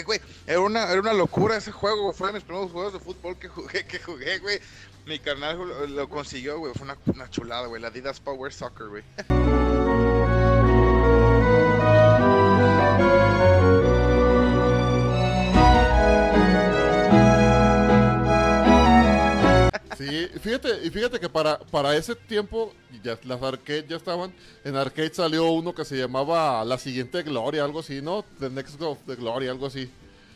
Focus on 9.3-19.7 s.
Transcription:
Already playing: double bass section B1, cello section B2, bassoon F#3, violin section B3 F#5, viola section D4 F#4, clarinet F#4, french horn section F#4, flute D6
9.45 violin section C#4, clarinet A4, french horn section A4
9.85 double bass section A#1, cello section A#2, viola section C#4, violin section C#4, french horn section A#4, clarinet A#4, oboe A#5, flute C#6
10.25 violin section F#4, french horn section C#5, clarinet C#5, oboe F#5
10.63 bassoon E3, violin section A#3 F#5, viola section E4, french horn section F#4, clarinet F#4, oboe A#5
11.02 violin section C#4, clarinet A#4, french horn section A#4
11.41 double bass section A1, cello section A2, bassoon D#3, viola section B3 D#4, violin section D#4, clarinet B4, french horn section B4, oboe B5, flute B5
11.80 violin section F#4, clarinet D#5, french horn section D#5, oboe F#5
12.19 double bass section G1, cello section G2, bassoon E3, violin section B3 B5, viola section E4, clarinet G4, french horn section G4, oboe G5, flute B5
12.59 bassoon E3, violin section E4, french horn section B4, clarinet B4, flute B5
12.79 violin section F#4, clarinet D5, french horn section D5
12.98 double bass section G#1, cello section G#2, bassoon F3, viola section F4, violin section F4 C#6, clarinet C#5, french horn section C#5, oboe F5, flute B5
13.39 double bass section F#1, cello section F#2, bassoon F#3, viola section A#3 F#4, oboe F#5, flute A#5
13.60 violin section C#4, clarinet A#4, french horn section A#4, flute C#6
13.81 double bass section B1, cello section B2, bassoon F#3, viola section B3, violin section D4 D6, clarinet B4, french horn section B4, oboe D5, flute D6
14.26 violin section B5
14.69 violin section D6
15.11 cello section F#3, french horn section F#3, flute D5, violin section F#5 E6
15.53 double bass section B1, viola section D#3 D#4, trombone section D#3 B3, cello section B3, french horn section B3, bassoon D#4, violin section F#4 B4 B5, clarinet B4, trumpet section B4, flute F#5, oboe F#5, concert bass drum, crash
15.73 cello section A#3, french horn section A#3, flute F#5, violin section A#5
15.94 cello section G#3, french horn section G#3, flute E5, violin section G#5
16.31 double bass section B1, cello section F#3, viola section G#3 D#4, bassoon D#4, violin section G#4 B4 F#5, trumpet section G#4, clarinet B4, flute D#5, oboe G#5
16.36 french horn section F#3
16.71 cello section E3, french horn section E3, flute C#5, violin section E5, oboe F#5
16.91 cello section F#3, french horn section F#3, flute D#5, violin section F#5
17.10 double bass section B1, trombone section E3, viola section G#3 E4, cello section G#3, french horn section G#3, bassoon B3, trumpet section E4, violin section G#4 B4 G#5, clarinet B4, flute E5, oboe E5
17.88 double bass section B1, viola section G#3 E4, violin section G#4 B4
18.26 cello section G#3, french horn section G#3, bassoon B3, clarinet B4, flute E5, oboe E5, violin section G#5
18.63 double bass section C#2, viola section G#3 E4, bassoon B3, cello section B3, trombone section B3, french horn section B3, violin section E4 B4 B5, clarinet C#5, oboe E5, flute G#5
18.85 cello section A#3, french horn section A#3, flute F#5, violin section A#5
19.02 cello section G#3, french horn section G#3, bassoon B3, clarinet C#5, flute E5, oboe E5, violin section G#5
19.41 double bass section A#1, bassoon F#3, cello section F#3, french horn section F#3, trombone section C#4, viola section C#4 E4, trumpet section F#4, violin section F#4 F#5, flute C#5, clarinet C#5, oboe E5

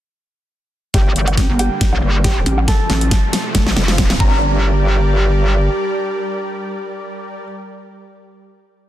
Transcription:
0.94 wobble bass G1, supersaw synth D3 G3 A#3, felt piano G4 G5, kick, snare, closed hi-hat, riser
1.16 wobble bass G1, closed hi-hat
1.28 closed hi-hat, low woodblock
1.37 wobble bass A1, kick, snare, closed hi-hat
1.49 wobble bass G1
1.59 felt piano G4 G5, open hi-hat, low woodblock
1.81 kick, snare, closed hi-hat
1.93 wobble bass A#1, low woodblock
2.03 wobble bass G1
2.24 felt piano G4 G5, kick, snare, closed hi-hat
2.46 wobble bass A1, brass ensemble G3 D4 G4, closed hi-hat
2.58 low woodblock
2.68 supersaw synth C3 F3 A3, felt piano A4 A5, kick, snare, closed hi-hat
2.90 wobble bass A1, snare, closed hi-hat
3.01 closed hi-hat
3.11 kick, snare, closed hi-hat
3.33 snare, open hi-hat
3.55 wobble bass F1, kick, snare, closed hi-hat
3.66 wobble bass A1, snare
3.76 wobble bass F1, snare
3.88 brass ensemble F3 C4 F4, snare
3.98 kick, snare, closed hi-hat
4.10 snare
4.20 wobble bass G1, supersaw synth G3 G4 A#4 D5, brass ensemble G3 D4 G4, felt piano A#5, kick

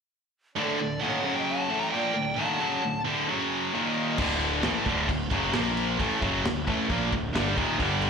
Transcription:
0.56 distorted electric guitar D2 A2 D3, string section F#3 D4 A4, lead electric guitar D5
0.60 shakuhachi A4 A#4
0.79 distorted electric guitar D2 A2
1.01 distorted electric guitar D#2 A#2 D#3, lead electric guitar F#5
1.06 shakuhachi C#5
1.24 distorted electric guitar F#2 C#3 F#3, string section F#3 C#4 C#5
1.35 shakuhachi D#5, lead electric guitar G5
1.48 shakuhachi F#5, lead electric guitar A5
1.70 distorted electric guitar A2 E3 A3, string section D4 A4
1.80 shakuhachi G5, lead electric guitar A#5
1.91 distorted electric guitar A#2 F3 A#3, shakuhachi D5, lead electric guitar G5
2.15 distorted electric guitar D2 A2
2.34 lead electric guitar A5
2.38 distorted electric guitar D#2 A#2 D#3, shakuhachi F#5
2.60 distorted electric guitar F#2 C#3 F#3
2.83 distorted electric guitar D2 A2
3.05 distorted electric guitar D2 A2 D3
3.29 distorted electric guitar F#2 C#3 F#3, string section C#4 C#5
3.74 distorted electric guitar D#2 A#2 D#3, string section A#3 D#4 D#5
4.18 picked electric bass D1, distorted electric guitar D2 A2 D3, kick, crash
4.41 crash
4.63 picked electric bass A1, distorted electric guitar A2 E3 A3, snare, crash
4.85 picked electric bass D1, distorted electric guitar D2 A2 D3, kick, crash
5.09 picked electric bass D1, distorted electric guitar D2 A2, kick, crash
5.31 picked electric bass F#1, distorted electric guitar F#2 C#3 F#3, kick, crash
5.53 picked electric bass A#1, distorted electric guitar A#2 F3 A#3, snare, crash
5.77 crash
5.99 picked electric bass A1, distorted electric guitar A2 E3 A3, kick, crash
6.21 picked electric bass F#1, distorted electric guitar F#2 C#3 F#3, kick, crash
6.44 picked electric bass D1, distorted electric guitar D2 A2, snare, crash
6.67 picked electric bass A1, distorted electric guitar A2 E3 A3, kick, crash
6.88 picked electric bass A#1, distorted electric guitar A#2 F3 A#3, kick, crash
7.12 picked electric bass D1, distorted electric guitar D2 A2, kick, crash
7.34 picked electric bass G1, distorted electric guitar G2 D3 G3, snare, crash
7.57 picked electric bass D#1, distorted electric guitar D#2 A#2 D#3, kick, crash
7.79 picked electric bass G1, distorted electric guitar G2 D3 G3, kick, crash
8.02 crash

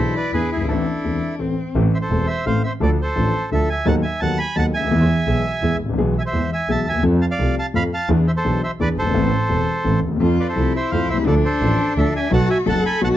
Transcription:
Already playing: grand piano B1 E3, cello E4, bandoneon A4 C5
0.00 double bass B1, grand piano B2 B3 D4 G#4
0.16 bandoneon B4 D5
0.33 double bass E2, grand piano E2 E3 B3 D4 G#4, bandoneon G#4 B4
0.51 bandoneon E4 G#4
0.56 grand piano F#1
0.61 grand piano G1
0.65 grand piano G#1 E3, bandoneon E4 A4
0.69 grand piano A1 A2 A3 C4 A4, cello D4
1.04 grand piano E1 E2 E3 A3 C4 A4
1.39 grand piano A1 A2 E3 A3 C4 A4, cello C4
1.75 double bass A1, grand piano A1 A2 E3 A3 C4 A4
1.94 bandoneon C5 E5
2.01 bandoneon A4 C5
2.10 double bass E1, grand piano E1 E2 E3 A3 C4 A4
2.27 bandoneon C5 E5
2.46 grand piano A1 A2 E3 A3 C4 A4, double bass A1, bandoneon C5 F5
2.64 bandoneon C5 E5
2.80 grand piano D2 D3 F3 A3 D4 A4, double bass D2, bandoneon A4 D5
3.02 bandoneon A4 C5
3.16 grand piano A1 A2 F3 A3 D4 A4, double bass A1
3.51 grand piano D2 D3 F3 A3 D4 A4, double bass D2, bandoneon A4 E5
3.70 bandoneon E5 G#5
3.85 grand piano D#2 D#3 F#3 B3 D#4 A4, double bass D#2, bandoneon F#5 A5
4.02 bandoneon E5 G#5
4.20 double bass D#2, grand piano D#2 D#3 F#3 B3 D#4 A4, bandoneon F#5 A5
4.38 bandoneon G#5 B5
4.56 grand piano D#2 D#3 F#3 B3 D#4 A4, double bass D#2, bandoneon F#5 A5
4.74 double bass D2, bandoneon E5 G#5
4.79 grand piano C#2
4.83 grand piano D2
4.88 grand piano D#2 E2 E3 G#3 B3 G#4, double bass E2
5.27 double bass B1, grand piano B1 B2 E3 G#3 B3 G#4
5.62 double bass E2, grand piano E2 E3 G#3 B3 G#4
5.80 double bass A1
5.85 grand piano G#1 A1
5.94 grand piano A#1, double bass B1
5.98 grand piano B1 B2 E3 G#3 B3 G#4
6.19 bandoneon E5 G#5
6.26 bandoneon C5 E5
6.33 grand piano E2 E3 G#3 B3 G#4, double bass E2
6.53 bandoneon E5 G#5
6.68 double bass B1, grand piano B1 B2 E3 G#3 B3 G#4, bandoneon E5 A5
6.87 grand piano D2, double bass D#2, bandoneon E5 G#5
6.95 grand piano D#2 E2
7.03 double bass F2, grand piano F2 F3 A3 C4 A4
7.22 bandoneon F5 A5
7.31 bandoneon D5 F5
7.39 double bass C2, grand piano C2 C3 F3 A3 C4 A4
7.59 bandoneon F5 A5
7.74 grand piano F2 F3 A3 C4 A4, double bass F2, bandoneon F5 B5
7.94 bandoneon F5 A5
8.09 grand piano E2 E3 B3 D4 G#4, double bass E2
8.27 bandoneon C5 E5
8.37 bandoneon A4 C5
8.45 grand piano B1 B2 E3 B3 D4 G#4, double bass B1
8.64 bandoneon C5 E5
8.80 double bass E2, grand piano E2 E3 B3 D4 G#4, bandoneon B4 D5
8.98 double bass G1, bandoneon A4 C5
9.02 grand piano F#1 G1
9.11 grand piano G#1 A1 A2 E3 B3 C4 A4
9.16 double bass A1
9.49 grand piano E1 E2 E3 B3 C4 A4, double bass E1
9.84 grand piano A1 A2 E3 B3 C4 A4, double bass A1
10.03 double bass D#2
10.08 grand piano D2 D#2
10.16 grand piano E2
10.20 grand piano F2 F3 A3 C4 A4, double bass F2, cello F4
10.40 bandoneon B4 D5
10.49 bandoneon A4 C5
10.56 grand piano C2 C3 F3 A3 C4 A4, double bass C2, cello E4
10.76 bandoneon C5 E5
10.91 double bass F2, grand piano F2 F3 A3 C4 A4, bandoneon C5 F5
11.10 grand piano B1, double bass C2, bandoneon C5 E5
11.17 grand piano C2
11.23 grand piano C#2 D2 D3 F3 D4, cello D4, bandoneon D5
11.27 double bass D2, grand piano E4 A4, bandoneon A4
11.45 bandoneon A4 C5
11.61 double bass A1, grand piano A1 A2 F3 D4 E4 A4
11.97 double bass D2, grand piano D2 D3 F3 D4 E4 A4, bandoneon A4 E5
12.16 bandoneon E5 G#5
12.31 grand piano B1 B2 F#3 B3 D#4 A4, double bass B1, cello F#4, bandoneon F#5 A5
12.50 bandoneon E5 G#5
12.66 grand piano F#1 F#2 F#3 B3 D#4 A4, double bass F#1, cello A4, bandoneon F#5 A5
12.86 bandoneon G#5 B5
13.01 grand piano B1 B2 F#3 B3 D#4 A4, double bass B1, cello F#4, bandoneon F#5 A5

